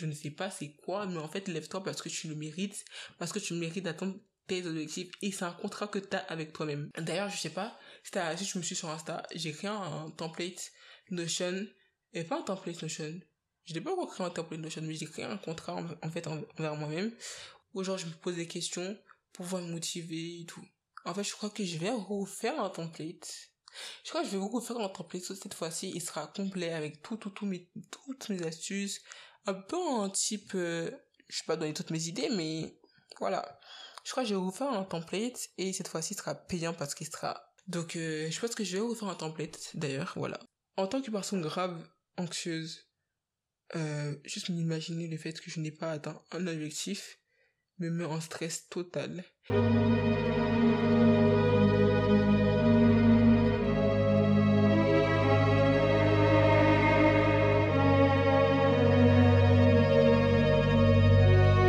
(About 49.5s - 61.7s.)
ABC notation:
X:1
M:4/4
L:1/8
Q:1/4=59
K:G#m
V:1 name="Violin section"
d8 | e8 | d8 |]
V:2 name="Violin section"
B8 | c8 | c8 |]
V:3 name="Viola section"
G8 | G8 | A8 |]
V:4 name="Cello section"
A,4 G,2 A,2 | G,2 E C D4 | C2 B,2 A,2 z F |]
V:5 name="Double bass section" clef=bass
G,,,8 | G,,,8 | =G,,,8 |]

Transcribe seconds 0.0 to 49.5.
Je ne sais pas c'est quoi. Mais en fait, lève-toi parce que tu le mérites. Parce que tu mérites d'attendre tes objectifs et c'est un contrat que tu as avec toi-même. D'ailleurs, je sais pas, si, si je me suis sur Insta, j'ai créé un template Notion, et pas un template Notion. Je n'ai pas encore créé un template Notion, mais j'ai créé un contrat en, fait envers moi-même, où genre je me pose des questions pour pouvoir me motiver et tout. En fait, je crois que je vais refaire un template. Je crois que je vais beaucoup faire un template cette fois-ci. Il sera complet avec tout, tout, tout mes, toutes mes astuces. Un peu en type, euh, je vais pas donner toutes mes idées, mais voilà. Je crois que je vais refaire un template et cette fois-ci il sera payant parce qu'il sera. Donc, euh, je pense que je vais refaire un template d'ailleurs, voilà. En tant que personne grave, anxieuse, euh, juste m'imaginer le fait que je n'ai pas atteint un objectif me met en stress total.